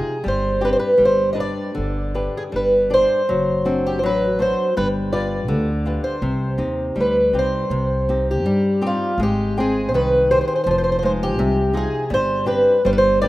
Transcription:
Already playing: C3 D#4 F4 G#4
0.24 G1 G3
0.28 C5
0.61 C4 D4 G4
0.65 B4
0.73 C5
0.79 B4
0.98 G1 G3
1.05 C5
1.33 D4 G4 B4 D#5
1.40 D5
1.75 G1 D3
2.14 D4 G4 B4
2.37 G#4
2.52 G1 G3 B4
2.90 D4 G4 C5 D5
3.29 F#1 F#3
3.65 C4 D4 F#4
3.87 G4
3.99 C5
4.03 A1 F#3 B4
4.39 D4 F#4 C5
4.77 G1 G3 B4
5.13 F4 G4 B4 D5
5.48 D2 D3
5.86 F4 G4 B4
6.04 C5
6.22 C2 C3
6.58 D#2 C4 D#4 G4
6.96 D2 G3
7.01 B4
7.33 C2 C4 D#4 G4
7.39 C5
7.70 C2 C3
8.09 C4 D#4 G4
8.31 G4
8.44 G2 G3
8.82 C4 D#4 G4
8.87 F4
9.18 G#1 G#3
9.23 G4
9.57 C4 G#4 G5
9.89 C5
9.93 C2 D#3 B4
10.31 G4 G#4 C5
10.41 C5
10.48 C5
10.56 C5
10.64 F1 F3 C5
10.71 C5
10.78 C5
10.84 C5
10.92 C5
10.99 D#4 C5
11.03 G#3 F4 C5
11.23 G4
11.37 C2 C3
11.73 D#4 F4 G#4
12.10 G1 G3 C5
12.46 C4 D4 G4 B4
12.85 G1 G3 C5
12.93 B4
12.98 C5
13.22 D4 G4 B4 D5

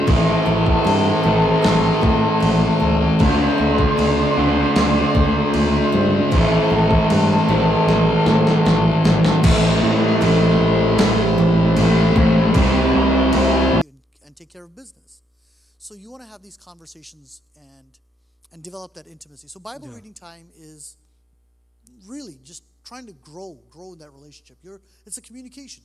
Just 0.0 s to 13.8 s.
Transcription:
Already playing: A3 C4
0.07 A1 A2 E3 A3 C4 E4 C5 A5, kick, crash
0.46 A1 A3
0.66 kick
0.84 G2 C4, crash
1.23 A1 A3 C4 E4 G4
1.28 A2 E3
1.62 A1 C4, snare, crash
2.01 A2 A3, kick
2.40 A1 E3, crash
2.80 C#2 C4
3.19 D2 D3 A3 C4 D4 F#4 D5 C6, kick, crash
3.58 D2 A3
3.78 kick
3.97 D2 C4, crash
4.37 D2 D3 A3 C4 D4 F#4
4.76 D2 C4, snare, crash
5.15 D2 A3, kick
5.53 D2 A3, crash
5.92 G2 C4
6.31 A1 A2 E3 A3 C4 C5 A5, kick, crash
6.36 E4
6.70 A1 A3
6.91 kick
7.10 G2 C4, crash
7.48 A1 A2 E3 A3 C4 E4 G4, snare
7.87 A1 C4, snare
8.26 A2 A3, snare
8.47 snare
8.66 A1 E3, snare
9.04 A1 C4, snare
9.25 snare
9.43 A1 A2 E3 A3 C4 E4 G4 C5 B5, kick, crash
9.83 A2
10.21 A1 A2 E3 A3 C4, crash
10.61 A1
10.99 A1 E3, snare, crash
11.38 A1 C4
11.77 A1 A2 E3 A3 G4, crash
12.15 A1 A2 E3 A3 C4, kick
12.54 C2 C3 E3 G3 C4 E4, kick, crash
12.95 C2
13.33 C2 C3 G3 C4 E4, crash
13.73 A1

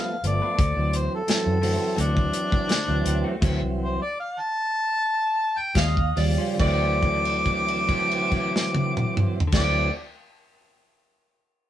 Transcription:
Already playing: F3 A3 B3 F5
0.08 muted clean electric guitar stroke
0.23 G1 F3 A3 B3 D5, muted clean electric guitar stroke, closed hi-hat
0.42 D4 F4 B4
0.58 D2 D3 A3 C4 F#4, kick, closed hi-hat
0.76 D2 E3 F#3 C4, muted clean electric guitar stroke
0.93 C5, muted clean electric guitar stroke, closed hi-hat
1.15 A4
1.27 E3 F#3 C4, muted clean electric guitar stroke, snare, closed hi-hat
1.46 F#2
1.62 D3 E3 F#3 A3 C4 F#4, open hi-hat
1.80 muted clean electric guitar stroke
1.96 D2 D3 A3 C4 F#4, closed hi-hat
2.00 D4
2.16 muted clean electric guitar stroke, kick
2.32 muted clean electric guitar stroke, closed hi-hat
2.52 kick
2.68 D3 A3 C4 F#4, snare, closed hi-hat
2.88 D2 E3 F#3 C4, muted clean electric guitar stroke
3.05 D2, muted clean electric guitar stroke, closed hi-hat
3.24 A3 C4 F#4
3.41 D2 D3 E3 F#3 A3 C4 F#4, kick, closed hi-hat, crash
3.61 C2, muted clean electric guitar stroke
3.82 C5
4.02 D5
4.20 F5
4.39 A5
5.58 G5
5.75 D#2 D#3 G3 C#4 F4 D#5 F5, kick, snare, closed hi-hat
5.96 muted clean electric guitar stroke, kick
6.16 D#2 C#3 F3 G3 D5, muted clean electric guitar stroke, open hi-hat
6.38 G3 C#4 F4
6.54 D3
6.59 D2 E3 F#3 A3 C4 D5 D6, kick, crash
6.66 C4
6.71 F#4
7.02 kick, crash
7.25 crash
7.46 kick, crash
7.68 crash
7.89 kick, crash
8.11 crash
8.32 kick, crash
8.56 snare
8.75 high tom
8.97 mid tom
9.17 mid tom
9.40 floor tom
9.47 D3
9.52 D2 E3 F#3 A3 C4 D5 D6, kick, snare, crash
9.59 C4
9.64 F#4

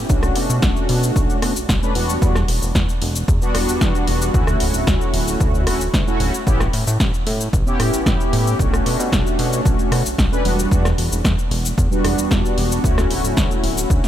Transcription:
0.08 B1 A3 C#4 D4 F#4, kick, shaker
0.23 cross-stick, shaker
0.36 B2, open hi-hat
0.50 B2, shaker
0.62 B1, kick, snare, shaker
0.77 shaker
0.89 B2, open hi-hat
1.03 shaker
1.16 B1, kick, shaker
1.30 shaker
1.42 B2, cross-stick, open hi-hat
1.56 B1, shaker
1.69 B1, kick, snare, shaker
1.82 A3 C#4 D4 B4, shaker
1.95 E1 G3 B3 D4 F#4, open hi-hat
2.09 shaker
2.21 E2 G3 B3 D4 F#4, kick, shaker
2.35 cross-stick, snare, shaker
2.48 E1, open hi-hat
2.62 E1, shaker
2.75 E2, kick, snare, shaker
2.89 shaker
3.02 E1, open hi-hat
3.16 shaker
3.28 E2, kick, shaker
3.41 G3 B3 D4 F#4, shaker
3.55 E1, cross-stick, open hi-hat
3.69 E2, shaker
3.81 E2, kick, snare, shaker
3.95 shaker
4.07 E1, open hi-hat
4.22 shaker
4.33 D2 A3 C#4 E4 F#4, kick, shaker
4.47 cross-stick, shaker
4.60 D1, open hi-hat
4.74 D1, shaker
4.87 D2, kick, snare, shaker
5.01 shaker
5.14 D1, open hi-hat
5.28 shaker
5.40 D2, kick, shaker
5.55 shaker
5.66 D1 A3 C#4 E4 F#4, cross-stick, open hi-hat
5.81 shaker
5.94 D2, kick, snare, shaker
6.07 A3 C#4 E4 F#4, shaker
6.20 D1 A3 C#4 E4 F#4, open hi-hat
6.34 shaker
6.46 A1 B3 C#4 E4 G4, kick, shaker
6.60 cross-stick, snare, shaker
6.73 A2, open hi-hat
6.87 A2, shaker
7.00 A1, kick, snare, shaker
7.14 shaker
7.27 A2, open hi-hat
7.41 shaker
7.53 A1, kick, shaker
7.66 B3 C#4 E4 G4, shaker
7.80 A2, cross-stick, open hi-hat
7.94 A1, shaker
8.06 A1, kick, snare, shaker
8.21 shaker
8.33 A2, open hi-hat
8.47 shaker
8.59 B1 A3 C#4 D4 F#4, kick, shaker
8.74 cross-stick, shaker
8.86 B2, open hi-hat
8.99 B2, shaker
9.12 B1, kick, snare, shaker
9.27 shaker
9.39 B2, open hi-hat
9.53 shaker
9.65 B1, kick, shaker
9.79 shaker
9.92 B2, cross-stick, open hi-hat
10.05 B1, shaker
10.18 B1, kick, snare, shaker
10.32 A3 C#4 D4 B4, shaker
10.45 E1 G3 B3 D4 F#4, open hi-hat
10.59 shaker
10.71 E2 G3 B3 D4 F#4, kick, shaker
10.85 cross-stick, snare, shaker
10.98 E1, open hi-hat
11.11 E1, shaker
11.24 E2, kick, snare, shaker
11.39 shaker
11.51 E1, open hi-hat
11.65 shaker
11.78 E2, kick, shaker
11.90 G3 B3 D4 F#4, shaker
12.04 E1, cross-stick, open hi-hat
12.18 E2, shaker
12.31 E2, kick, snare, shaker
12.45 shaker
12.58 E1, open hi-hat
12.72 shaker
12.83 D2 A3 C#4 E4 F#4, kick, shaker
12.98 cross-stick, snare, shaker
13.10 D1, open hi-hat
13.24 D1, shaker
13.37 D2, kick, snare, shaker
13.51 shaker
13.64 D1, open hi-hat
13.78 shaker
13.90 D2, kick, shaker
14.04 snare, shaker

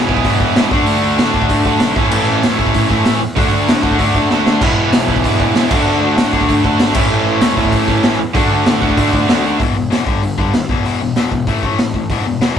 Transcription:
Already playing: B1 E2 B2 E3
0.08 E3 G#3 B3 E4 G#4, kick
0.17 kick
0.24 E1 E2 B2 E3, kick, open hi-hat
0.40 E1, kick
0.55 E1 E3 G#3 B3 E4 G#4, snare, open hi-hat
0.71 D2 D3 A3 D4 F#4 A4, kick
0.86 D2, open hi-hat
1.03 D2
1.18 A2 D3 A3 D4 F#4 A4, snare, open hi-hat
1.34 D3 A3 D4, kick
1.42 kick
1.49 D2, kick, open hi-hat
1.65 D2 D3 A3 D4 F#4 A4, kick
1.80 B1, snare, open hi-hat
1.96 A1 A2 E3 A3 C#4 E4 A4, kick
2.11 A1, crash
2.28 A1
2.43 E2 A2 E3 A3 C#4 E4 A4, snare, open hi-hat
2.59 A2 E3 A3, kick
2.67 kick
2.74 A1, kick, open hi-hat
2.89 A1 A2 E3 A3 C#4 E4 A4, kick
3.05 A1, snare, open hi-hat
3.21 E2
3.36 D2 D3 A3 D4 F#4 A4, kick, open hi-hat
3.52 D2
3.68 A2, snare, open hi-hat
3.82 D3 A3 D4 F#4 A4, kick
3.91 kick
3.99 D2 D3 A3 D4, kick, open hi-hat
4.15 D2, kick
4.30 D2 D3 A3 D4 F#4 A4, snare
4.46 D2, snare
4.61 E1 E2 B2 E3 G#3 B3 E4, kick, crash
4.77 E1
4.93 B1, snare, open hi-hat
5.08 E3 G#3 B3 E4, kick
5.16 kick
5.24 E1 E2 B2 E3, kick, open hi-hat
5.40 E1, kick
5.55 E1 E3 G#3 B3 E4, snare, open hi-hat
5.70 D2 D3 A3 D4 F#4, kick, crash
5.87 D2
6.03 D2
6.17 A2 D3 A3 D4 F#4, snare, open hi-hat
6.33 D3 A3 D4, kick
6.41 kick
6.49 D2, kick, open hi-hat
6.64 D2 D3 A3 D4 F#4, kick
6.79 G#1, snare, open hi-hat
6.94 A1 A2 E3 A3 C#4 E4, kick, crash
7.11 A1
7.26 A1
7.41 E2 A2 E3 A3 C#4 E4, snare, open hi-hat
7.57 A2 E3 A3, kick
7.65 kick
7.72 A1, kick, open hi-hat
7.88 A1 A2 E3 A3 C#4 E4, kick
8.03 A1, snare, open hi-hat
8.20 E2
8.34 D2 D3 A3 D4 F#4, kick, open hi-hat
8.50 D2
8.66 A2, snare, open hi-hat
8.81 D3 A3 D4 F#4, kick
8.90 kick
8.97 D2 D3 A3 D4, kick, open hi-hat
9.13 D2, kick
9.28 D2 D3 A3 D4 F#4, snare, open hi-hat
9.44 D#2
9.60 E1 E2 B2 E3, kick, open hi-hat
9.75 E1 E2 B2
9.90 E1 E2 B2 E3, snare, open hi-hat
10.06 G1 G2 D3 G3, kick
10.22 G1 G2 D3, open hi-hat
10.38 G1 G2 D3 G3, kick
10.53 D#2 G2 D3, snare, open hi-hat
10.69 E1 E2 B2 E3, kick
10.84 E1 E2 B2 E3, open hi-hat
11.00 E1 E2 B2
11.16 E1 E2 B2 E3, snare, open hi-hat
11.31 E1 E2 B2, kick
11.47 A1 A2 E3 A3, kick, open hi-hat
11.63 A1 A2 E3 A3, kick
11.78 A1 A2 E3, snare, open hi-hat
11.94 A1 A2 E3, kick
12.10 E1 E2 B2 E3, kick, open hi-hat
12.26 E1 E2 B2
12.41 E1 E2 B2 E3, snare, open hi-hat

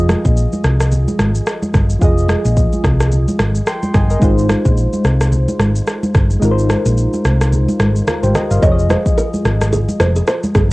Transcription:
Already playing: F1 F3 F4 G#4 D#5
0.09 cross-stick, high conga, shaker
0.25 A#1, kick, shaker
0.37 shaker
0.52 high conga, shaker
0.64 C2, cross-stick, shaker
0.80 cross-stick, shaker
0.92 low conga, shaker
1.08 high conga, shaker
1.19 G#1, cross-stick, high conga, shaker
1.35 shaker
1.47 cross-stick, shaker
1.63 high conga, shaker
1.74 G1, kick, cross-stick, low conga, shaker
1.90 shaker
1.99 F1 F3 F4 G#4, kick, shaker
2.04 D#5
2.18 shaker
2.29 cross-stick, high conga, shaker
2.45 A#1, shaker
2.57 kick, shaker
2.73 high conga, shaker
2.84 C2, kick, cross-stick, shaker
3.00 cross-stick, shaker
3.12 low conga, shaker
3.28 high conga, shaker
3.39 G#1, cross-stick, high conga, shaker
3.55 shaker
3.67 G5 C6, cross-stick, shaker
3.83 high conga, shaker
3.94 G1 D#5 G#5, kick, cross-stick, low conga, shaker
4.10 A#4 D#5, shaker
4.20 G#1 G#3 D#4 F4, kick, shaker
4.24 C5
4.38 shaker
4.49 cross-stick, high conga, shaker
4.65 A#1, kick, shaker
4.77 shaker
4.93 high conga, shaker
5.05 C2, cross-stick, shaker
5.21 cross-stick, shaker
5.32 low conga, shaker
5.48 high conga, shaker
5.59 G#1, cross-stick, high conga, shaker
5.76 shaker
5.87 cross-stick, shaker
6.03 high conga, shaker
6.15 G1, kick, cross-stick, low conga, shaker
6.30 shaker
6.40 G#1 G#3 D#4 F4, shaker
6.45 A#4
6.51 C5
6.59 shaker
6.69 cross-stick, high conga, shaker
6.86 A#1, shaker
6.98 shaker
7.13 high conga, shaker
7.25 C2, cross-stick, shaker
7.41 cross-stick, shaker
7.52 low conga, shaker
7.68 high conga, shaker
7.79 G#1, cross-stick, high conga, shaker
7.96 shaker
8.07 F4 A#4, cross-stick, low conga, shaker
8.23 G#1 G4 C5, high conga, shaker
8.35 A#4 D#5, cross-stick, low conga, shaker
8.51 G1 C5 F5, shaker
8.60 F1 F3 F4 G#4 D#5, kick, shaker
8.65 C#5
8.71 D#5
8.79 shaker
8.89 C5, cross-stick, high conga, shaker
9.06 kick, shaker
9.18 A#4, shaker
9.34 high conga, shaker
9.45 G#1, cross-stick, shaker
9.61 cross-stick, high conga, shaker
9.73 G#4, low conga, shaker
9.89 high conga, shaker
10.00 F1 C5, cross-stick, high conga, shaker
10.16 G#4, shaker
10.27 C5, cross-stick, shaker
10.43 high conga, shaker
10.55 G1 G#4, kick, cross-stick, low conga, shaker

